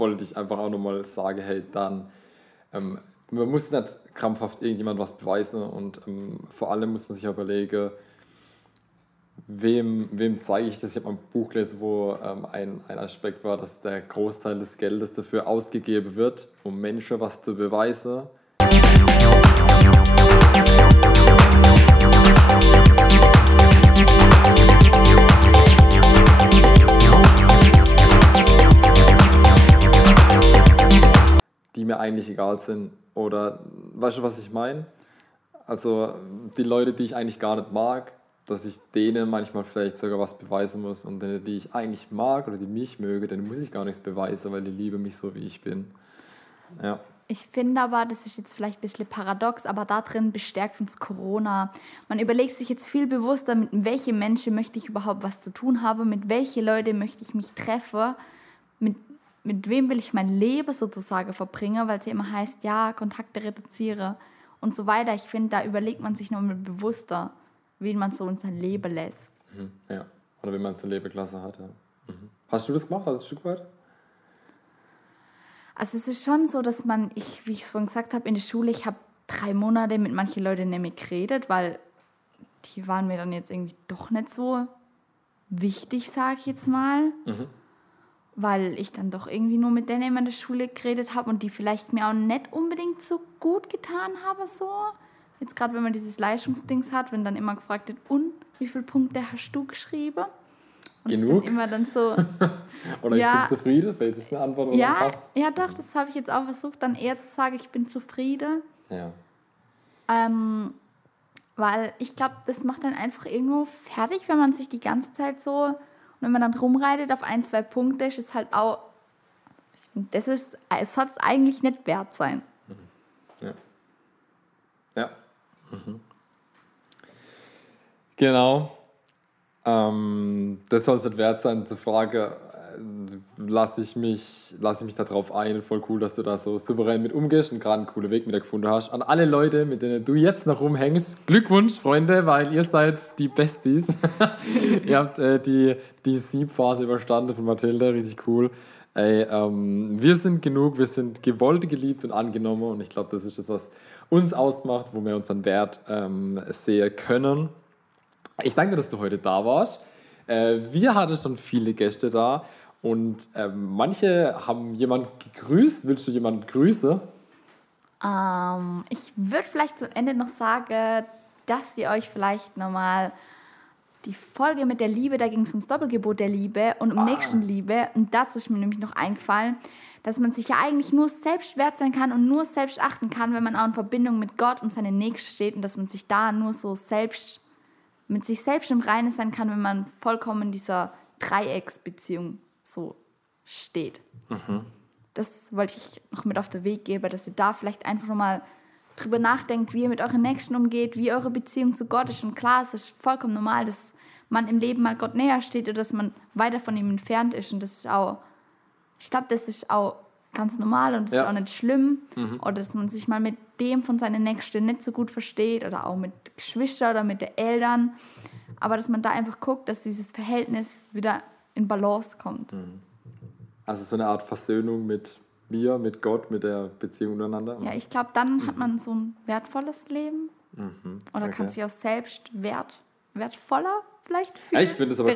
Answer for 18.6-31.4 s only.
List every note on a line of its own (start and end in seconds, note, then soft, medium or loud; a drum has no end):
18.60 31.40 G3 medium
18.60 19.89 F4 medium
18.60 31.40 G4 medium
18.60 19.92 D5 medium
18.60 31.40 D5 medium
18.60 19.33 A#5 medium
18.71 19.04 G1 loud
18.71 18.78 G3 loud
18.71 open hi-hat medium
18.71 shaker medium
18.83 18.87 G1 medium
18.83 cross-stick medium
18.83 snare medium
18.83 closed hi-hat soft
18.83 cowbell soft
18.83 shaker soft
18.96 19.06 G2 medium
18.96 kick loud
18.96 closed hi-hat medium
18.96 shaker soft
19.08 19.41 G1 loud
19.08 snare medium
19.08 closed hi-hat medium
19.08 cowbell medium
19.08 shaker soft
19.19 19.34 A#2 medium
19.19 31.40 C6 medium
19.19 open hi-hat loud
19.19 shaker medium
19.32 19.39 G2 medium
19.32 cross-stick medium
19.32 closed hi-hat soft
19.32 cowbell soft
19.32 shaker soft
19.44 19.77 G1 medium
19.44 19.51 G2 loud
19.44 kick loud
19.44 clap loud
19.44 closed hi-hat medium
19.44 shaker soft
19.57 19.67 F2 medium
19.57 closed hi-hat medium
19.57 shaker soft
19.69 19.76 G2 medium
19.69 open hi-hat medium
19.69 cowbell medium
19.69 shaker medium
19.81 19.91 G2 loud
19.81 kick medium
19.81 shaker soft
19.93 20.26 G1 loud
19.93 31.40 E4 medium
19.93 23.82 A#4 medium
19.93 kick loud
19.93 closed hi-hat medium
19.93 cowbell medium
19.93 shaker soft
20.05 closed hi-hat medium
20.05 shaker soft
20.18 20.24 G2 medium
20.18 open hi-hat loud
20.18 cowbell soft
20.18 shaker medium
20.30 20.40 D1 loud
20.30 20.36 G2 medium
20.30 clap soft
20.30 closed hi-hat soft
20.30 shaker soft
20.42 20.49 G2 medium
20.42 kick loud
20.42 clap loud
20.42 closed hi-hat medium
20.42 shaker soft
20.54 20.61 G3 loud
20.54 closed hi-hat medium
20.54 cowbell medium
20.54 shaker soft
20.66 20.70 G1 medium
20.66 20.99 G1 loud
20.66 open hi-hat medium
20.66 shaker medium
20.79 20.89 G2 medium
20.79 cross-stick medium
20.79 cowbell soft
20.79 shaker soft
20.91 kick loud
20.91 closed hi-hat medium
20.91 shaker soft
21.03 21.36 G1 loud
21.03 21.10 G2 medium
21.03 closed hi-hat medium
21.03 cowbell medium
21.03 shaker soft
21.15 21.22 G2 medium
21.15 open hi-hat loud
21.15 shaker medium
21.27 21.34 G2 medium
21.27 cross-stick medium
21.27 closed hi-hat soft
21.27 cowbell soft
21.27 shaker soft
21.40 21.72 D2 medium
21.40 21.46 G3 loud
21.40 kick loud
21.40 clap loud
21.40 closed hi-hat medium
21.40 shaker soft
21.52 21.56 G1 medium
21.52 closed hi-hat medium
21.52 shaker soft
21.64 21.74 G2 medium
21.64 open hi-hat loud
21.64 cowbell medium
21.64 shaker medium
21.76 kick medium
21.76 snare medium
21.76 closed hi-hat soft
21.76 shaker soft
21.88 22.21 G1 loud
21.88 21.95 G2 medium
21.88 kick loud
21.88 closed hi-hat medium
21.88 cowbell medium
21.88 shaker soft
22.01 22.07 G2 medium
22.01 closed hi-hat medium
22.01 shaker soft
22.13 22.19 G2 medium
22.13 open hi-hat loud
22.13 cowbell soft
22.13 shaker medium
22.25 22.35 D1 medium
22.25 22.32 G3 loud
22.25 clap soft
22.25 closed hi-hat soft
22.25 shaker soft
22.37 22.41 G1 medium
22.37 kick loud
22.37 clap loud
22.37 closed hi-hat medium
22.37 shaker soft
22.49 22.59 G2 medium
22.49 closed hi-hat medium
22.49 cowbell medium
22.49 shaker soft
22.61 22.94 G1 loud
22.61 open hi-hat loud
22.61 shaker medium
22.74 22.80 G2 medium
22.74 cross-stick medium
22.74 cowbell soft
22.74 shaker soft
22.86 22.93 G2 medium
22.86 kick loud
22.86 closed hi-hat medium
22.86 shaker soft
22.98 23.31 G1 loud
22.98 23.05 G2 medium
22.98 closed hi-hat medium
22.98 cowbell medium
22.98 shaker soft
23.10 23.17 G3 loud
23.10 open hi-hat loud
23.10 shaker medium
23.22 23.27 G1 medium
23.22 cross-stick medium
23.22 cowbell soft
23.22 shaker soft
23.35 23.67 D2 medium
23.35 23.45 G2 medium
23.35 kick loud
23.35 clap loud
23.35 closed hi-hat medium
23.35 shaker soft
23.47 closed hi-hat medium
23.47 shaker soft
23.59 23.66 G2 medium
23.59 open hi-hat loud
23.59 cowbell medium
23.59 shaker medium
23.71 23.78 G2 medium
23.71 kick medium
23.71 snare medium
23.71 closed hi-hat soft
23.71 shaker soft
23.83 24.16 G1 loud
23.83 23.90 G2 medium
23.83 27.72 A4 medium
23.83 kick loud
23.83 closed hi-hat medium
23.83 cowbell medium
23.83 shaker soft
23.96 24.02 G3 loud
23.96 closed hi-hat medium
23.96 shaker soft
24.08 24.12 G1 medium
24.08 open hi-hat loud
24.08 cowbell soft
24.08 shaker medium
24.20 24.30 D1 medium
24.20 24.30 G2 medium
24.20 clap soft
24.20 closed hi-hat soft
24.20 shaker soft
24.32 kick loud
24.32 clap loud
24.32 closed hi-hat medium
24.32 shaker soft
24.44 24.51 G2 medium
24.44 closed hi-hat medium
24.44 cowbell medium
24.44 shaker soft
24.57 24.89 G1 loud
24.57 24.63 G2 medium
24.57 open hi-hat loud
24.57 shaker medium
24.69 24.76 G2 medium
24.69 cross-stick medium
24.69 cowbell soft
24.69 shaker soft
24.81 24.88 G3 loud
24.81 kick loud
24.81 closed hi-hat medium
24.81 shaker soft
24.93 25.26 G1 loud
24.93 24.97 G1 medium
24.93 closed hi-hat medium
24.93 cowbell medium
24.93 shaker soft
25.05 25.15 G2 medium
25.05 open hi-hat loud
25.05 shaker medium
25.18 cross-stick medium
25.18 closed hi-hat soft
25.18 cowbell soft
25.18 shaker soft
25.30 25.63 D2 medium
25.30 25.36 G2 medium
25.30 kick loud
25.30 clap loud
25.30 closed hi-hat medium
25.30 shaker soft
25.42 25.49 G2 medium
25.42 closed hi-hat medium
25.42 shaker soft
25.54 25.61 G2 medium
25.54 open hi-hat loud
25.54 cowbell medium
25.54 shaker medium
25.66 25.73 G3 loud
25.66 kick medium
25.66 snare medium
25.66 closed hi-hat soft
25.66 shaker soft
25.79 25.83 G1 medium
25.79 26.11 G1 loud
25.79 kick loud
25.79 closed hi-hat medium
25.79 cowbell medium
25.79 shaker soft
25.91 26.01 G2 medium
25.91 closed hi-hat medium
25.91 shaker soft
26.03 open hi-hat loud
26.03 cowbell soft
26.03 shaker medium
26.15 26.25 D1 medium
26.15 26.22 G2 medium
26.15 clap soft
26.15 closed hi-hat soft
26.15 shaker soft
26.27 26.34 G2 medium
26.27 kick loud
26.27 clap loud
26.27 closed hi-hat medium
26.27 shaker soft
26.40 26.46 G2 medium
26.40 closed hi-hat soft
26.40 cowbell medium
26.40 shaker soft
26.52 26.84 G1 loud
26.52 26.58 G3 loud
26.52 open hi-hat loud
26.52 shaker medium
26.64 26.68 G1 medium
26.64 cross-stick medium
26.64 closed hi-hat soft
26.64 cowbell soft
26.64 shaker soft
26.76 26.86 G2 medium
26.76 kick loud
26.76 closed hi-hat medium
26.76 shaker soft
26.88 27.21 G1 medium
26.88 closed hi-hat soft
26.88 cowbell medium
26.88 shaker soft
27.00 27.14 A#2 medium
27.00 open hi-hat loud
27.00 shaker medium
27.13 27.26 G3 medium
27.13 cross-stick medium
27.13 cowbell soft
27.13 shaker soft
27.25 27.58 G1 loud
27.25 27.29 A#2 medium
27.25 kick loud
27.25 clap loud
27.25 closed hi-hat medium
27.25 shaker soft
27.37 27.47 G2 medium
27.37 closed hi-hat medium
27.37 shaker soft
27.49 27.56 A#2 medium
27.49 open hi-hat loud
27.49 cowbell medium
27.49 shaker medium
27.61 27.68 G3 loud
27.61 kick medium
27.61 snare medium
27.61 shaker soft
27.74 28.06 G1 loud
27.74 27.84 G2 medium
27.74 31.40 A#4 medium
27.74 kick loud
27.74 closed hi-hat medium
27.74 cowbell medium
27.74 shaker soft
27.86 closed hi-hat medium
27.86 shaker soft
27.98 28.05 G2 medium
27.98 open hi-hat loud
27.98 cowbell soft
27.98 shaker medium
28.10 28.20 D1 medium
28.10 28.17 G2 medium
28.10 clap soft
28.10 closed hi-hat soft
28.10 shaker soft
28.22 28.29 G2 medium
28.22 kick loud
28.22 clap loud
28.22 closed hi-hat medium
28.22 shaker soft
28.35 28.41 G3 loud
28.35 closed hi-hat soft
28.35 cowbell medium
28.35 shaker soft
28.47 28.51 G1 medium
28.47 28.80 G1 loud
28.47 open hi-hat medium
28.47 shaker medium
28.59 28.69 G2 medium
28.59 cross-stick medium
28.59 closed hi-hat soft
28.59 cowbell soft
28.59 shaker soft
28.71 kick loud
28.71 closed hi-hat medium
28.71 shaker soft
28.83 29.16 G1 loud
28.83 28.90 G2 medium
28.83 closed hi-hat soft
28.83 cowbell medium
28.83 shaker soft
28.96 29.02 G2 medium
28.96 open hi-hat loud
28.96 shaker medium
29.08 29.15 G2 medium
29.08 cross-stick medium
29.08 cowbell soft
29.08 shaker soft
29.20 29.53 D2 medium
29.20 29.27 G3 loud
29.20 kick loud
29.20 clap loud
29.20 closed hi-hat medium
29.20 shaker soft
29.32 29.36 G1 medium
29.32 closed hi-hat medium
29.32 shaker soft
29.44 29.55 G2 medium
29.44 open hi-hat loud
29.44 cowbell medium
29.44 shaker medium
29.57 kick medium
29.57 snare medium
29.57 closed hi-hat soft
29.57 shaker soft
29.69 30.02 G1 loud
29.69 29.76 G2 medium
29.69 kick loud
29.69 closed hi-hat medium
29.69 cowbell medium
29.69 shaker soft
29.81 29.88 G2 medium
29.81 closed hi-hat medium
29.81 shaker soft
29.93 30.00 G2 medium
29.93 open hi-hat loud
29.93 cowbell soft
29.93 shaker medium
30.05 30.15 D1 loud
30.05 30.12 G3 loud
30.05 clap soft
30.05 closed hi-hat soft
30.05 shaker soft
30.18 30.22 G1 medium
30.18 kick loud
30.18 clap loud
30.18 closed hi-hat medium
30.18 shaker soft
30.30 30.40 G2 medium
30.30 closed hi-hat medium
30.30 cowbell medium
30.30 shaker soft
30.42 30.75 G1 loud
30.42 open hi-hat medium
30.42 shaker medium
30.54 30.61 G2 medium
30.54 cross-stick medium
30.54 closed hi-hat soft
30.54 cowbell soft
30.54 shaker soft
30.66 30.73 G2 medium
30.66 kick loud
30.66 closed hi-hat medium
30.66 shaker soft
30.78 31.11 G1 loud
30.78 30.85 G2 medium
30.78 closed hi-hat medium
30.78 cowbell medium
30.78 shaker soft
30.91 30.97 G3 loud
30.91 open hi-hat loud
30.91 shaker medium
31.03 31.07 G1 medium
31.03 cross-stick medium
31.03 closed hi-hat soft
31.03 cowbell soft
31.03 shaker soft
31.15 31.40 D2 medium
31.15 31.25 G2 medium
31.15 kick loud
31.15 clap loud
31.15 closed hi-hat medium
31.15 shaker soft
31.27 closed hi-hat medium
31.27 shaker soft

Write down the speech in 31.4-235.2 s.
die mir eigentlich egal sind. Oder weißt du, was ich meine? Also die Leute, die ich eigentlich gar nicht mag, dass ich denen manchmal vielleicht sogar was beweisen muss und denen, die ich eigentlich mag oder die mich mögen, denen muss ich gar nichts beweisen, weil die lieben mich so, wie ich bin. Ja. Ich finde aber, das ist jetzt vielleicht ein bisschen paradox, aber da drin bestärkt uns Corona. Man überlegt sich jetzt viel bewusster, mit welchen Menschen möchte ich überhaupt was zu tun haben, mit welchen Leuten möchte ich mich treffen, mit, mit wem will ich mein Leben sozusagen verbringen, weil es ja immer heißt, ja, Kontakte reduziere und so weiter. Ich finde, da überlegt man sich nochmal bewusster, wen man so in sein Leben lässt. Mhm, ja, oder wie man zur Lebeklasse hat. Ja. Mhm. Hast du das gemacht, als Stück weit? Also es ist schon so, dass man, ich, wie ich es vorhin gesagt habe, in der Schule, ich habe drei Monate mit manchen Leuten nämlich geredet, weil die waren mir dann jetzt irgendwie doch nicht so wichtig, sage ich jetzt mal. Mhm. Weil ich dann doch irgendwie nur mit denen in der Schule geredet habe und die vielleicht mir auch nicht unbedingt so gut getan haben, so. Jetzt gerade, wenn man dieses Leistungsdings hat, wenn dann immer gefragt wird, und wie viele Punkte hast du geschrieben? Und Genug? bin immer dann so, Oder Ja. ich bin zufrieden? Vielleicht ist eine Antwort, oder ja, passt. ja doch, das habe ich jetzt auch versucht, dann eher zu sagen, ich bin zufrieden. Ja. Ähm, weil ich glaube, das macht dann einfach irgendwo fertig, wenn man sich die ganze Zeit so, und wenn man dann rumreitet auf ein, zwei Punkte, ist es halt auch, ich find, das ist, es soll es eigentlich nicht wert sein. Ja. Ja. Mhm. Genau. Ähm, das soll es nicht wert sein. Zur Frage, äh, lasse ich, mich, lass ich mich darauf ein. Voll cool, dass du da so souverän mit umgehst und gerade einen coolen Weg mit dir gefunden hast. An alle Leute, mit denen du jetzt noch rumhängst, Glückwunsch, Freunde, weil ihr seid die Besties. ihr habt äh, die, die Siebphase überstanden von Mathilde, richtig cool. Ey, ähm, wir sind genug, wir sind gewollt, geliebt und angenommen und ich glaube, das ist das, was uns ausmacht, wo wir unseren Wert ähm, sehen können. Ich danke dass du heute da warst. Äh, wir hatten schon viele Gäste da und ähm, manche haben jemanden gegrüßt. Willst du jemanden grüßen? Ähm, ich würde vielleicht zum Ende noch sagen, dass ihr euch vielleicht nochmal die Folge mit der Liebe, da ging es ums Doppelgebot der Liebe und um Nächstenliebe. Und dazu ist mir nämlich noch eingefallen, dass man sich ja eigentlich nur selbst wert sein kann und nur selbst achten kann, wenn man auch in Verbindung mit Gott und seinen Nächsten steht und dass man sich da nur so selbst, mit sich selbst im Reinen sein kann, wenn man vollkommen in dieser Dreiecksbeziehung so steht. Das wollte ich noch mit auf den Weg geben, dass ihr da vielleicht einfach nochmal drüber nachdenkt, wie ihr mit euren Nächsten umgeht, wie eure Beziehung zu Gott ist. Und klar, es ist vollkommen normal, dass man im Leben mal Gott näher steht oder dass man weiter von ihm entfernt ist. Und das ist auch, ich glaube, das ist auch ganz normal und das Ja. ist auch nicht schlimm. Oder dass man sich mal mit dem von seinen Nächsten nicht so gut versteht oder auch mit Geschwistern oder mit den Eltern. Aber dass man da einfach guckt, dass dieses Verhältnis wieder in Balance kommt. Also so eine Art Versöhnung mit mir, mit Gott, mit der Beziehung untereinander. Ja, ich glaube, dann hat man so ein wertvolles Leben. Oder okay. kann sich auch selbst wert, wertvoller vielleicht fühlen, ich finde es aber cool.